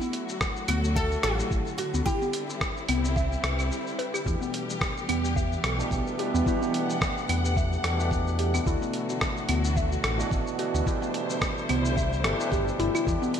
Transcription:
Already playing: D3 F#3 A3 E4 F#4
0.01 B3, shaker
0.13 closed hi-hat
0.29 shaker
0.41 kick, cross-stick, shaker
0.57 shaker
0.68 D2 B3 F#4, closed hi-hat, claves
0.84 shaker
0.96 A4 E5, kick, shaker
1.12 shaker
1.23 A1 E4 A4, cross-stick, closed hi-hat
1.40 shaker
1.51 A1, kick, shaker
1.67 shaker
1.78 F#4, closed hi-hat
1.94 D2 B3, shaker
2.06 G3 C4 E4 G4, kick, shaker
2.22 B3, shaker
2.33 closed hi-hat
2.50 shaker
2.61 kick, cross-stick, shaker
2.77 shaker
2.89 C2 B3, closed hi-hat, claves
3.05 shaker
3.16 E5, kick, shaker
3.32 shaker
3.43 C2 B4, cross-stick, closed hi-hat
3.59 claves, shaker
3.72 shaker
3.87 shaker
3.99 B4, closed hi-hat
4.14 G4, claves, shaker
4.24 E2 B2 E3 A3 B3 D4 E4 G4, kick, shaker
4.41 B3, shaker
4.54 closed hi-hat
4.70 shaker
4.81 kick, cross-stick, shaker
4.97 shaker
5.09 E2 B3, closed hi-hat, claves
5.25 shaker
5.36 E5, kick, shaker
5.52 shaker
5.64 B1 A4, cross-stick, closed hi-hat
5.78 B2 E3 A3 D4 G4, shaker
5.91 B1, kick, shaker
6.07 shaker
6.18 B2 E3 A3 D4 G4, closed hi-hat
6.34 E2 B3, shaker
6.44 B2 E3 A3 D4 E4 G4 F#5, kick, shaker
6.62 B3, shaker
6.74 closed hi-hat
6.90 shaker
7.01 kick, cross-stick, shaker
7.18 shaker
7.29 E2 B3, closed hi-hat, claves
7.45 shaker
7.56 E5, kick, shaker
7.73 shaker
7.83 E2 B2 E3 A3 D4 G4 A4, cross-stick, closed hi-hat
7.97 B2 E3 A3 D4 G4, shaker
8.11 kick, shaker
8.27 shaker
8.39 G4, closed hi-hat
8.54 B3, claves, shaker
8.64 D2 B2 D3 E3 F#3 A3 D4 E4 F#4, kick, shaker
8.82 B3, shaker
8.93 closed hi-hat
9.10 shaker
9.21 kick, cross-stick, shaker
9.37 shaker
9.49 D2 B3, closed hi-hat, claves
9.65 shaker
9.76 E5, kick, shaker
9.92 shaker
10.04 A1 A4, cross-stick, closed hi-hat
10.18 B2 E3 A3 D4 F#4, shaker
10.31 A1, kick, shaker
10.47 shaker
10.58 B2 E3 A3 D4 F#4, closed hi-hat
10.74 D2 B3, shaker
10.84 B2 D3 E3 G3 A3 D4 E4 C5, kick, shaker
10.88 G4
11.02 B3, shaker
11.14 closed hi-hat
11.30 shaker
11.41 kick, cross-stick, shaker
11.58 shaker
11.69 C2 B3, closed hi-hat, claves
11.85 shaker
11.97 E5, kick, shaker
12.13 shaker
12.23 G1 B2 E3 A3 D4 G4 A4, cross-stick, closed hi-hat
12.38 B2 E3 A3 D4, shaker
12.42 G4
12.52 G1 G4, kick, shaker
12.68 shaker
12.79 G1 E4, closed hi-hat
12.95 E4, claves, shaker
13.05 E2 B2 E3 G3 A3 B3 D4 E4 G4, kick, shaker
13.22 B3, shaker
13.34 closed hi-hat

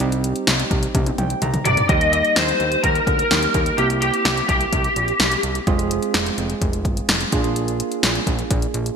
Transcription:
0.00 C2 G3 C4 D#4 G4, closed hi-hat
0.12 closed hi-hat
0.24 closed hi-hat
0.36 closed hi-hat
0.47 C2, snare, closed hi-hat
0.60 closed hi-hat
0.71 C2, kick, closed hi-hat
0.83 closed hi-hat
0.95 C2, kick, closed hi-hat, high tom
1.06 closed hi-hat, high tom
1.18 C2 G5, closed hi-hat, mid tom
1.30 closed hi-hat
1.42 C2 A#5, closed hi-hat, mid tom
1.54 closed hi-hat, mid tom
1.65 C2 D5, closed hi-hat, floor tom
1.77 closed hi-hat, floor tom
1.89 D#2 G3 A#3 D#4 G4 D#5, kick, closed hi-hat
2.01 closed hi-hat
2.13 D#5, closed hi-hat
2.25 closed hi-hat
2.36 D#2 C5, snare, closed hi-hat
2.49 closed hi-hat
2.60 D#2, closed hi-hat
2.72 closed hi-hat
2.84 D#2 A#4, kick, closed hi-hat
2.95 closed hi-hat
3.07 D2, kick, closed hi-hat
3.19 closed hi-hat
3.31 D#2 G3 A#3 D#4 G4, snare, closed hi-hat
3.43 closed hi-hat
3.54 D#2, kick, closed hi-hat
3.66 closed hi-hat
3.78 C2 A#3 C4 E4 G4, closed hi-hat
3.90 closed hi-hat
4.02 G4, closed hi-hat
4.14 closed hi-hat
4.25 C2, snare, closed hi-hat
4.37 closed hi-hat
4.49 C2 G4, kick, closed hi-hat
4.61 closed hi-hat
4.73 C2, kick, closed hi-hat
4.84 closed hi-hat
4.96 A#1, closed hi-hat
5.08 closed hi-hat
5.20 C2, snare, closed hi-hat
5.32 closed hi-hat
5.43 C2, closed hi-hat
5.55 closed hi-hat
5.67 F1 G#3 C4 F4 G#4, kick, closed hi-hat
5.79 closed hi-hat
5.91 closed hi-hat
6.03 closed hi-hat
6.14 F1, snare, closed hi-hat
6.26 closed hi-hat
6.38 F1, closed hi-hat
6.50 closed hi-hat
6.62 F1, kick, closed hi-hat
6.73 closed hi-hat
6.85 G1, kick, closed hi-hat
6.97 closed hi-hat
7.09 F1, snare, closed hi-hat
7.21 closed hi-hat
7.32 A#1 A#3 D4 F4 G#4, kick, closed hi-hat
7.44 closed hi-hat
7.56 closed hi-hat
7.68 closed hi-hat
7.80 closed hi-hat
7.92 closed hi-hat
8.03 A#1, snare, closed hi-hat
8.15 closed hi-hat
8.27 A#1, kick, closed hi-hat
8.39 closed hi-hat
8.51 A#1, kick, closed hi-hat
8.62 closed hi-hat
8.74 A#1, closed hi-hat
8.86 closed hi-hat

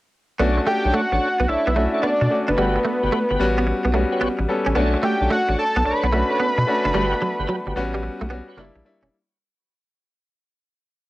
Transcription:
0.39 B1 A3 B3 C#4 D4 F#4 A4 C#5
0.58 muted clean electric guitar stroke
0.67 A3 G5
0.85 B1 D4 A4 C#5
0.94 A3 F#5
1.12 A1 D4 A4 C#5, muted clean electric guitar stroke
1.40 B1 B3
1.48 B1 D4 A4 C#5 E5, muted clean electric guitar stroke
1.67 B1 B3
1.76 A3 C#4 D4 F#4
1.94 D4 A4 C#5
2.02 B3 D5
2.21 B2, muted clean electric guitar stroke
2.30 A3 C#4 D4 F#4
2.48 F#1 D4 B4
2.57 G1 G3 A3 B3 D4 F#4 G4 B4
2.76 muted clean electric guitar stroke
2.85 A3
3.03 G1 F#4 G4 B4
3.12 A3
3.30 G1 F#4 G4 B4, muted clean electric guitar stroke
3.39 A1 G3 B3 C#4 F#4
3.58 B3
3.67 muted clean electric guitar stroke
3.85 B1 B3
3.94 G3 A3 B3 C#4 F#4
4.12 F#4 G4 B4 C#5
4.21 A1 B3
4.39 A1, muted clean electric guitar stroke
4.48 G3 B3 C#4 A4
4.66 A1 C#4
4.75 B1 A3 B3 C#4 D4 F#4 A4 C#5
4.94 muted clean electric guitar stroke
5.03 A3 G5
5.21 B1 D4 A4 C#5
5.30 A3 F#5
5.48 A1 D4 A4 C#5, muted clean electric guitar stroke
5.59 A5
5.76 B1 B3
5.85 B1 D4 A4 C#5 B5, muted clean electric guitar stroke
6.03 B1 B3
6.12 A3 C#4 D4 F#4
6.30 D4 A4 C#5
6.40 B3
6.58 B2, muted clean electric guitar stroke
6.67 A3 C#4 D4 F#4
6.85 F#1 D4
6.94 G1 G3 A3 B3 D4 F#4 G4 B4
7.13 muted clean electric guitar stroke
7.22 F#3
7.39 G1 F#4 G4 B4
7.49 F#3
7.66 G1 F#4 G4 B4, muted clean electric guitar stroke
7.76 A1 G3 B3 C#4 F#4
7.94 G3
8.03 muted clean electric guitar stroke
8.21 B1 A3
8.30 G3 B3 C#4 F#4
8.48 F#4 G4 B4 C#5
8.57 F#1 G3 A#3 D4 E4
8.76 A#1, muted clean electric guitar stroke
8.85 G3 A#3 D4 E4
9.03 E1 C#4

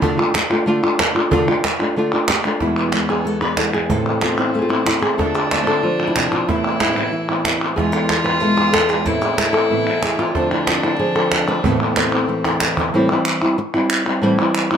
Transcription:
0.02 D3 A3 D4 F4, cajon bass
0.17 A3 D4 F4, cajon slap
0.34 muted nylon-string guitar stroke, cajon slap, clap
0.50 A3 D4 F4, cajon slap
0.66 D3 A3 D4 F4
0.83 A3 D4 F4, cajon slap
0.99 muted nylon-string guitar stroke, cajon slap, clap
1.15 A3 D4 F4, clap
1.31 D3 A3 D4 F4, cajon bass
1.48 A3 D4 F4, cajon slap
1.64 muted nylon-string guitar stroke, cajon slap, clap
1.79 A3 D4 F4, clap
1.96 D3 A3 D4 F4
2.12 A3 D4 F4, cajon slap
2.28 G4, muted nylon-string guitar stroke, cajon slap, clap
2.44 A3 D4 F4, clap
2.60 E2 B2 E3 G#3 B3 E4, cajon bass, cajon slap
2.77 F4
2.92 E3 G#3 B3 E4, cajon slap, clap
3.08 E3 G#3 B3 E4 G#4, clap
3.25 G#3 A4, muted nylon-string guitar stroke
3.41 E3 G#3 B3 E4 B4
3.57 E3 G#3 B3 E4 A4, cajon slap, clap
3.73 G#4, cajon slap, clap
3.89 A2 C3 E3 C4 E4 A4, cajon bass
4.06 cajon slap
4.21 E3 B3 C4 E4 F4, cajon slap, clap
4.38 E3 B3 C4 E4
4.54 A3 F4, muted nylon-string guitar stroke
4.59 F4 G#4
4.69 E3 B3 C4 E4
4.86 E3 C4 E4, cajon slap, clap
5.02 G#4, cajon slap, clap
5.18 D3 A3 C4 D4 F4 A4, cajon bass, cajon slap
5.34 G#4, cajon slap
5.51 D3 A3 C4 F4, cajon slap, clap
5.55 D3 A3 F4
5.59 D3 A3 C4 F4
5.63 D3 C4 F4 A4, clap
5.67 A3 C4 F4
5.83 F3 F4, muted nylon-string guitar stroke
5.99 A3 C4 F4
6.07 E4
6.15 C3 D3 A3 C4, cajon slap, clap
6.32 B2 F4, cajon slap, clap
6.48 A2 C3 E3 B3 C4 E4, cajon bass, cajon slap
6.65 cajon slap
6.80 C3 E3 B3 C4 E4, cajon slap, clap
6.84 C3 E3 C4 E4
6.88 C3 B3 E4
6.92 E3 B3 C4 E4, clap
6.97 A2 C3 E3 B3 C4 E4
7.12 E3, muted nylon-string guitar stroke
7.28 E3 B3 C4 E4
7.45 E3 B3 C4 E4, cajon slap, clap
7.61 clap
7.76 E2 B2 E3 G#3 B3 E4 F4 G#4, cajon bass, cajon slap
7.92 E3 G#3 B3 E4 A4
8.09 muted nylon-string guitar stroke, cajon slap, clap
8.24 E3 G#3 B3 E4 B4, clap
8.40 E2 B2 E3 G#3 B3 E4 A4
8.57 E3 G#3 B3 E4 G#4
8.73 A4, muted nylon-string guitar stroke, cajon slap, clap
8.89 E3 G#3 B3 E4 G#4, cajon slap, clap
9.05 A2 C3 E3 B3 C4 E4 A4, cajon bass, cajon slap
9.21 E3 B3 C4 E4 G#4
9.38 muted nylon-string guitar stroke, cajon slap, clap
9.53 E3 B3 C4 E4 A4, clap
9.70 A2 C3 E3 B3 C4 E4
9.86 E3 B3 C4 E4
10.02 G#4, muted nylon-string guitar stroke, cajon slap, clap
10.18 E3 B3 C4 E4 F4, clap
10.34 D3 F3 A3 C4 D4 F4, cajon bass, cajon slap
10.51 D3 A3 C4 E4 F4
10.67 A3 C4 F4, cajon slap, clap
10.83 A3 C4 E4 F4, clap
10.99 F3 G#4, muted nylon-string guitar stroke
11.15 A3 C4 F4 A4
11.32 cajon slap, clap
11.48 A3 C4 F4 B4, cajon slap, clap
11.63 A2 C3 E3 B3 C4 E4 A4, cajon bass
11.70 B3
11.78 E3 B3 C4 E4, cajon slap
11.96 E3 B3 C4 E4, cajon slap, clap
12.12 E3 B3 C4 E4
12.28 E3, muted nylon-string guitar stroke
12.44 E3 E4, cajon slap
12.60 cajon slap, clap
12.77 E3 B3 C4 E4, cajon bass, clap
12.94 A2 E3 G3 C4 E4
13.10 E3 G3 C4 E4
13.25 clap
13.42 G3 C4 E4, clap
13.58 muted nylon-string guitar stroke
13.74 G3 C4 E4
13.90 clap
14.06 G3 C4 E4, clap
14.22 A2 E3 G3 C4 E4
14.39 E3 G3 C4 E4
14.55 clap
14.71 G3 C4 E4, clap

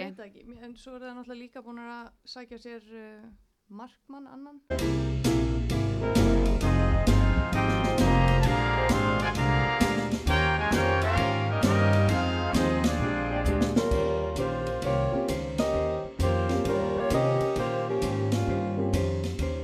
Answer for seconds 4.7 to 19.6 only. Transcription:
4.79 C2 C3 A#3 E4 G#4, ride
5.24 A#1 C3 A#3 E4 G#4, snare, hi-hat pedal, ride
5.70 G#1 C3 A#3 E4 G#4, ride
6.00 G#3 C4 E4 A#4
6.15 F#1 C3 A#3 E4 G#4, snare, hi-hat pedal, ride
6.45 ride
6.60 F1 F3 G#3 C4 D#4 F4 G#4 D#5, ride
6.65 G#4
6.92 kick
7.06 G1 F3 G#3 C4 D#4 F4 G#4 C5 F5, snare, hi-hat pedal, ride
7.37 muted upright bass stroke, kick
7.52 G#1 F3 C4 D#4 F4 G4 G#4 C5 D#5 G5, ride
7.69 snare
7.83 G#3 D#4 F4 C5, snare
7.98 F1 F3 A#3 C4 D#4 G4 G#4 C5 D#5 A#5, snare, hi-hat pedal, ride
8.28 ride
8.40 A5, ride
8.44 A#1 A#2 D3 F3 G#3 A#3 D4 G4 G#4 D5 F5 A#5
8.75 G#3 D4 G4 C5
8.89 G#1 A#2 F3 G#3 C4 D4 G4 G#4 D5 F5 C6, snare, hi-hat pedal, ride
9.20 D3 F3 G#3 F4 C5 D5 G#5, ride
9.35 C2 A#2 D3 F3 G#3 A#3 D4 G4 G#4 D5 F5 A#5, ride
9.66 muted upright bass stroke
9.80 D2 A#2 G#3 D4 G4, snare, hi-hat pedal, ride
9.97 snare
10.11 snare, ride
10.26 D#2 D#3 A#3 C#4 F4 G4 A#4 C5 C#5 G5, ride
10.57 G#3 F4 A#4 C#5 G#5
10.71 F2 D#3 G3 A#3 C#4 F4 G4 A#4 C5 C#5 G5, snare, hi-hat pedal, ride
11.02 A#3 C#4 F4 G4 A#4 F5, ride
11.16 G#2 D#3 C#4 G4, ride
11.20 C5
11.48 G3 A#3 C#4 D#4 G4 A#4 D#5
11.61 G2 D#3 G3 A#3 C#4 D#4 G4 A#4 C5 D#5, snare, hi-hat pedal, ride
11.93 ride
12.07 F2 F3 G#3 C4 D#4 F4 G#4 C5 F5, ride
12.51 D#2 F3 G#3 C4 D#4 F4 G#4 C5 C#5, snare, hi-hat pedal, ride
12.55 C4 D#4 G#4 D#5
12.84 F3 G#3 C4 D4 F4 G#4 D5, snare, ride
12.99 A#1 A#2 G#3 D4
13.04 G4
13.30 G#3 D4 G4 D5
13.44 D2 A#2 G#3 D4, hi-hat pedal
13.49 G4
13.61 snare
13.76 G3 C#4 F4 A#4, snare
13.91 D#2 D#3 C#4 G4 C5, kick, crash
14.36 A#1 D#3 A#3 C#4 F4 G4 C5, hi-hat pedal, ride
14.67 ride
14.82 C2 D#3 A#3 C#4 F4 G4 C5 C#5, ride
15.12 A#3 C4 C#4 F4 G4
15.28 C#2 D#3 C#4 G4 C5, hi-hat pedal, ride
15.58 C#4 G4 A#4 D#5, snare, ride
15.73 D#2 D#3 C#4 G4 C5
16.04 muted upright bass stroke
16.18 F2 D#3 A#3 C#4 F4 G4 C5, hi-hat pedal, ride
16.49 A#3 C4 C#4 F4 G4, snare, ride
16.65 G2 D#3 G3 C#4 F4 G4 A#4 C5, ride
16.80 D#2
16.96 C#2 A#3 F4 G4 C#5
17.10 C3 D#3 A#3 C4 C#4 F4 G4 A#4 C5 D#5, hi-hat pedal, ride
17.40 muted upright bass stroke, ride
17.56 A#2 D#3 A#3 C#4 F4 G4 C5, ride
17.89 F3 A#3 C#4 G4
18.02 G#2 D#3 C#4 G4 C5, hi-hat pedal, ride
18.32 G3 A#3 C#4 F4, snare, ride
18.47 G2 D#3 C#4 G4 C5
18.77 A#3 C4 C#4 F4 G4
18.93 F2 D#3 C#4 G4 C5, hi-hat pedal, ride
19.24 snare, ride
19.39 D#2 D#3 C#4 G4 C5, ride

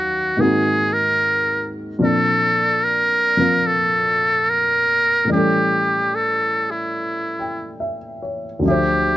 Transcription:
Already playing: D#2 D#3 F#3 C#4 F#4 F5
0.37 G#2 D#3 A#3 C4 G#4
0.42 F#4
0.93 A#4
1.99 A#2 F3 C4 D4
2.03 A4
2.84 A#4
3.37 F3 A#3 C4 F4
3.67 A4
4.50 A#4
5.25 A2 E3
5.30 G3 C#4 G4
5.36 A4
6.15 A4
6.71 E4
7.39 G5
7.80 E5
8.22 C#5
8.59 D2 D3
8.65 F3 G4 E5
8.71 C5

